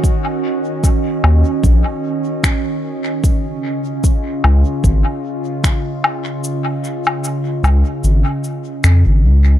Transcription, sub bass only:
X:1
M:4/4
L:1/16
Q:"Swing 16ths" 1/4=75
K:Dbmix
V:1 name="Sub bass" clef=bass
z6 E,, z B,,, z6 z | z6 D,, z A,,, z6 z | z6 D,, z A,,, z3 F,, A,,, D,,2 |]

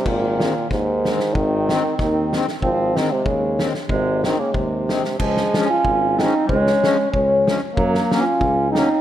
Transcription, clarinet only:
X:1
M:2/4
L:1/16
Q:"Swing" 1/4=94
K:Ab
V:1 name="Clarinet"
E,4 E,4 | C4 C3 z | C2 C A, A,2 z2 | A,2 C B, A,4 |
[K:Db] F,3 D3 C2 | A,4 A,3 z | G,3 D3 C2 |]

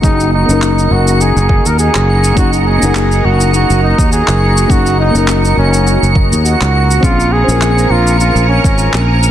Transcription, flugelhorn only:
X:1
M:4/4
L:1/16
Q:"Swing 16ths" 1/4=103
K:Gblyd
V:1 name="Flugelhorn"
E2 E4 G2 A3 B A4 | G2 A4 G2 G2 E2 A4 | G2 E2 E2 D4 z2 G4 | F2 A4 F2 F2 D4 z2 |]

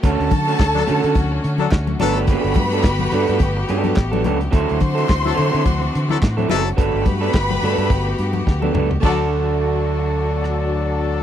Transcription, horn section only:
X:1
M:4/4
L:1/16
Q:"Swing 16ths" 1/4=107
K:D
V:1 name="Horn section"
z4 z [F,DA] z4 z [F,DA] z2 [F,DA]2 | z16 | z4 z [F,EA] z4 z [F,EA] z2 [F,EA]2 | z16 |
[F,DA]16 |]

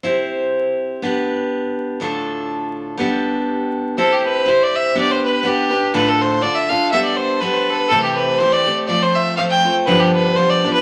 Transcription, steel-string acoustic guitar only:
X:1
M:2/4
L:1/8
Q:"Swing" 1/4=122
K:C
V:1 name="Steel-string acoustic guitar"
[CEGc]4 | [B,DGB]4 | [D,,A,,D,DFA]4 | [G,B,DGA]4 |
[CEGc]2 [CEGc]2 | [B,DGB]2 [B,DGB] [DGB] | [D,,A,,D,DFA]2 [D,DFA] [D,DFA] | [G,B,DA]2 [G,B,DA]2 |
[C,E,A,CG]2 [E,A,CG] [A,CG] | [F,A,CF]2 [F,A,CF] [A,CF] | [G,,D,F,G,B,D]2 [F,G,B,D] [F,G,B,D] |]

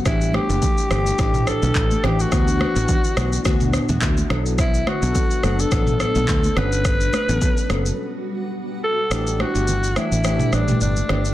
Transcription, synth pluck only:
X:1
M:4/4
L:1/16
Q:"Swing 16ths" 1/4=106
K:Amix
V:1 name="Synth pluck"
[E,A,DG]3 [E,A,DG] z2 [E,A,DG] z [E,A,DG]3 [E,A,DG] z2 [E,A,DG] z | [E,B,DF]3 [E,B,DF] z2 [E,B,DF] z [E,B,DF]3 [E,B,DF] z2 [F,B,DA] z | z3 [F,B,DA] z2 [F,B,DA] z [F,B,DA]3 [F,B,DA] z2 [F,B,CA] z | z3 [F,B,CA] z2 [F,B,CA] z8 z |
[E,A,DG]3 [E,A,DG] z2 [E,A,DG] z [E,A,DG]3 [E,A,DG] z2 [E,A,DG] z |]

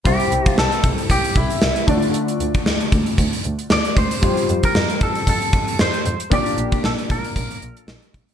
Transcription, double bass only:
X:1
M:4/4
L:1/8
Q:"Swing 16ths" 1/4=115
K:Cmix
V:1 name="Double bass" clef=bass
C,, C,, C,, C,, C,, C,, C,, D,,- | D,, D,, D,, D,, D,, D,, D,, D,, | F,, F,, F,, F,, F,, F,, F,, F,, | B,,, B,,, B,,, B,,, B,,, B,,, B,,, B,,, |]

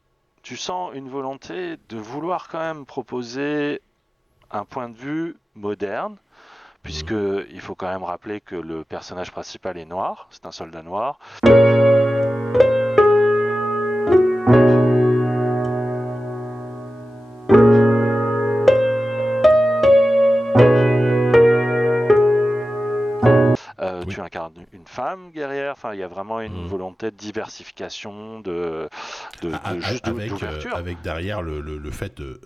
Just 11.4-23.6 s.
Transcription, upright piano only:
X:1
M:4/4
L:1/8
Q:"Swing 16ths" 1/4=79
K:Bbphr
V:1 name="Upright piano"
[B,,B,DAB]8 | [=B,,=B,^D^G_d]8 | [B,,B,DAB]8 | [=B,,=B,^D^G_d]6- [B,,B,^DG_d] [B,,B,^DG_d] |]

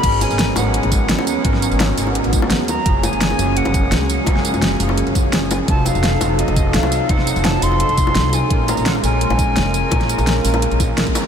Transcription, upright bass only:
X:1
M:4/4
L:1/16
Q:1/4=170
K:G#dor
V:1 name="Upright bass" clef=bass
G,,,3 G,,,3 G,,,3 G,,,3 D,,3 z | G,,,3 G,,,3 G,,,3 G,,,3 D,,3 z | F,,,3 F,,,3 F,,,3 F,,,3 C,,3 z | F,,,3 F,,,3 F,,,3 F,,,3 F,,,3 z |
=F,,,3 F,,,3 F,,,3 F,,,3 =C,,3 z | =F,,,3 F,,,3 F,,,3 F,,,3 =C,,3 z | A,,,3 A,,,3 A,,,3 A,,,3 E,,,3 z | A,,,3 A,,,3 A,,,3 A,,,3 A,,, z3 |]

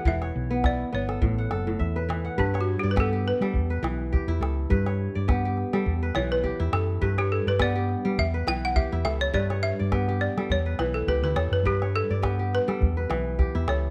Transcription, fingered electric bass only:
X:1
M:4/4
L:1/16
Q:"Swing 16ths" 1/4=104
K:Glyd
V:1 name="Fingered electric bass" clef=bass
E,,,2 B,,,4 G,,,2 A,,,2 F,,,2 E,,4 | G,,3 G,,4 G, E,,2 B,,,3 E,, C,,2 | G,,3 G,,4 G, E,,2 B,,,3 E,, F,,2 | G,,3 G,,4 G, E,,2 B,,,3 E,, C,,2 |
G,,3 G,,4 G, E,,2 B,,,2 C,, D,, E,, F,, | G,,3 G,,4 G, E,,2 B,,,3 E,, C,,2 |]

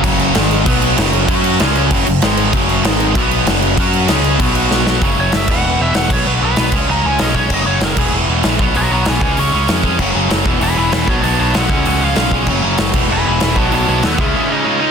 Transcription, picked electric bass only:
X:1
M:4/4
L:1/8
Q:1/4=193
K:B
V:1 name="Picked electric bass" clef=bass
F,,,2 G,,,2 B,,,2 F,,,2 | F,,2 C,,2 F,,, F,,, G,,,2 | F,,,2 G,,,2 B,,,2 F,,,2 | F,,2 C,,2 B,,,4 |
F,,, F,,, F,,, E,,, E,,, E,,, E,,, B,,, | B,,, B,,, B,,, C,, C,, C,, B,,,2 | F,,, F,,, F,,, E,,, E,,, E,,, A,,, B,,, | B,,, B,,, B,,, C,, C,, C,, ^E,,2 |
F,,, F,,, F,,, E,,, E,,, E,,, E,,, B,,, | B,,, B,,, z C,, C,, C,, B,,,2 | F,,, F,,, F,,, E,,, E,,, E,,, E,,, B,,, | B,,, B,,, D,, C,, z4 |]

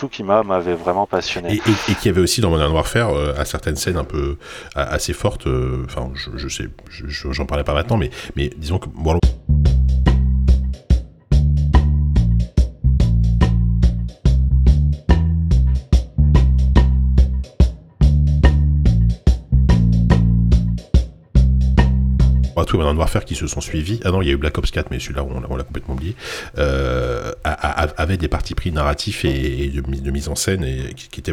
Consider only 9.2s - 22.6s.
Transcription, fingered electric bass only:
X:1
M:4/4
L:1/16
Q:"Swing 16ths" 1/4=72
K:Bblyd
V:1 name="Fingered electric bass" clef=bass
z D,, C,,2 C,,3 z3 D,,2 D,,2 B,,, z | z C,, B,,,2 B,,,3 z C,, C,, D,, z E,,2 C,, z | z D,, C,,2 C,,3 z3 D,,2 D,,2 B,,, z | z C,, B,,,2 B,,,3 z3 C,,2 C,,2 C,, z |]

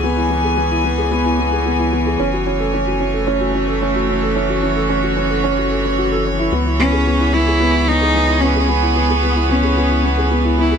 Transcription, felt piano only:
X:1
M:4/4
L:1/16
Q:1/4=111
K:C#m
V:1 name="Felt piano"
B, E B, G B, E B, G B, E B, G B, E B, G | C F C A C F C A C F C A C F C A | C F C A C F C A C F A C F A c E | B, E B, G B, E B, G B, E B, G B, E B, G |
B, E B, G B, E B, G B, E B, G B, E B, G |]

